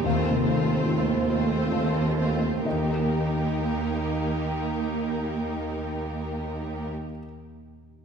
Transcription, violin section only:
\new Staff \with { instrumentName = "Violin section" } { \time 3/4 \key ees \major \tempo 4 = 66 <f' c''>8 <f' c''>4 <f' c''>4 <f' c''>8 | <g' bes'>2.~ | <g' bes'>2. | }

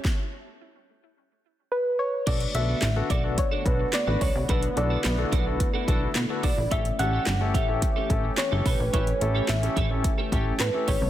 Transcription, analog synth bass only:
\new Staff \with { instrumentName = "Analog synth bass" } { \clef bass \time 4/4 \key b \minor \tempo 4 = 108 r1 | b,,8 b,,8 a,,8 b,,8. r16 b,,8 r16 a,,16 cis,16 c,16 | b,,8 b,,8 b,,8 b,,8. r16 b,,8 b,16 r16 b,,16 ais,,16 | a,,8 a,,8 g,,8 a,,8. r16 a,,8 r16 g,,16 b,,16 ais,,16 |
a,,8 a,,8 a,,8 a,,8. r16 a,,8 a,16 r16 a,,16 c,16 | }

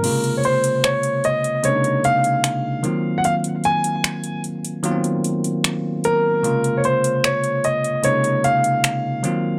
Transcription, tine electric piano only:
\new Staff \with { instrumentName = "Tine electric piano" } { \time 4/4 \key bes \minor \tempo 4 = 75 <c des aes bes f'>4.~ <c des aes bes f'>16 r16 <c des aes bes d' ees'>4. <ees ges bes c' f'>8~ | <ees ges bes c' f'>4~ <ees ges bes c' f'>16 r8. <ees ges bes ces' c' f'>4.~ <ees ges bes ces' c' f'>16 r16 | <c des aes bes f'>4.~ <c des aes bes f'>16 r16 <c des aes bes ees'>4. <ees ges bes c' f'>8 | }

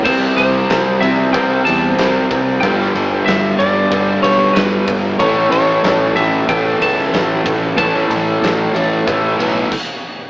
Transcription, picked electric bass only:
\new Staff \with { instrumentName = "Picked electric bass" } { \clef bass \time 4/4 \key g \lydian \tempo 4 = 93 c,8 c,8 c,8 c,8 c,8 e,8 c,8 c,8 | g,,8 g,,8 g,,8 g,,8 g,,8 b,,8 g,,8 g,,8 | a,,8 a,,8 a,,8 a,,8 a,,8 cis,8 a,,8 a,,8 | a,,8 a,,8 a,,8 a,,8 a,,8 b,,8 r4 | }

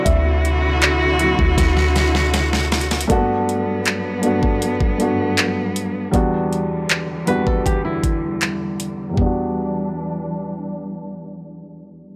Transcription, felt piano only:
<<
  \new Staff \with { instrumentName = "Felt piano" } { \time 4/4 \key e \minor \tempo 4 = 79 <fis c' e'>4. <fis c' e'>8 r2 | r1 | r1 | r1 | }
  \new Staff \with { instrumentName = "Felt piano" } { \time 4/4 \key e \minor e''2.~ e''8 r8 | <g, a ais b d' fis'>4 r8 <g, a b d' fis'>8 r8 <g, a b d' fis'>4 r8 | <e, g b d' fis'>4 r8 <e, g b d' fis'>4 r4. | <e, g b d' fis'>1 | }
>>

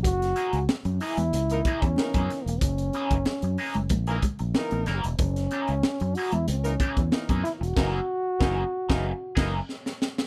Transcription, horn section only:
\new Staff \with { instrumentName = "Horn section" } { \time 4/4 \key fis \mixolydian \tempo 4 = 93 r2 r16 <e ais dis' ais'>16 r8 <e ais dis' ais'>8. r16 | r2 r16 <e ais dis' ais'>16 r8 <e ais dis' ais'>8. r16 | r2 r16 <e ais dis' ais'>16 r8 <e ais dis' ais'>8. r16 | <e ais dis' ais'>8 r8 <e ais dis' ais'>8 r16 <e ais dis' ais'>8 r16 <e ais dis' ais'>8 r4 | }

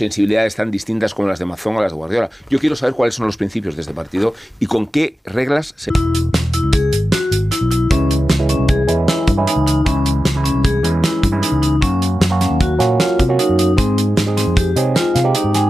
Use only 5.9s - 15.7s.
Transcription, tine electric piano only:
\new Staff \with { instrumentName = "Tine electric piano" } { \time 5/4 \key des \lydian \tempo 4 = 153 << { r1 r4 | r1 r4 | r1 r4 | r1 r4 |
r2 r8 des''8 ees''8 f''8 g''8 aes''8 | } \\ { r1 r4 | <fes aes des' fes'>4 r16 <fes aes des' fes'>4 r16 <fes aes des' fes'>4 r16 <fes aes des' fes'>4 r16 | <fes aes des' fes'>4 r16 <fes aes des' fes'>4 r16 <fes aes des' fes'>4 r16 <fes aes des' fes'>4 r16 | <ges bes des' ges'>4 r16 <ges bes des' ges'>4 r16 <ges bes des' ges'>4 r16 <ges bes des' ges'>4 r16 |
<aes c' ees' aes'>4 r16 <aes c' ees' aes'>4 r16 <aes c' ees' aes'>4 r16 <aes c' ees' g'>4 r16 | } >> }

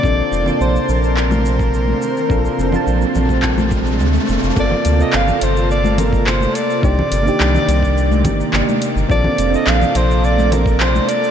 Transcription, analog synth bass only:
\new Staff \with { instrumentName = "Analog synth bass" } { \clef bass \time 4/4 \key bes \major \tempo 4 = 106 bes,,16 r16 f,,16 r16 bes,,16 r16 bes,,4.~ bes,,16 r8. | bes,,16 r16 f,,16 r16 bes,,16 r16 bes,,4. d,16 r16 f,,16 f,,16 | g,,16 r16 d,16 r16 g,,16 r16 g,,4.~ g,,16 r8. | c,16 r16 g,,16 r16 c,16 r16 c,4 g,,16 r16 g,,16 r8 g,,16 |
bes,,16 r16 f,,16 r16 bes,,16 r16 bes,,4.~ bes,,16 r8. | }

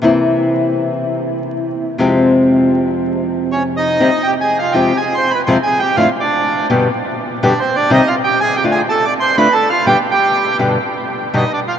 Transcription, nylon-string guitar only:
\new Staff \with { instrumentName = "Nylon-string guitar" } { \clef bass \time 4/4 \key f \minor \tempo 4 = 122 <c e bes c' e'>1 | <f, c f aes c' g'>1 | \key c \minor <c ees g c' g'>8 r4 <f, c f aes c' f'>8 r4 <f, c f aes c' f'>8 r8 | <f, a, d a d' f'>8 r4 <g, b, d g b g'>8 r4 <g, b, d g b g'>8 r8 |
<c ees g c' g'>8 r4 <d a d' f'>8 r4 <d a d' f'>8 r8 | <g, b, d g b g'>8 r4 <g, b, d g b g'>8 r4 <g, b, d g b g'>8 r8 | }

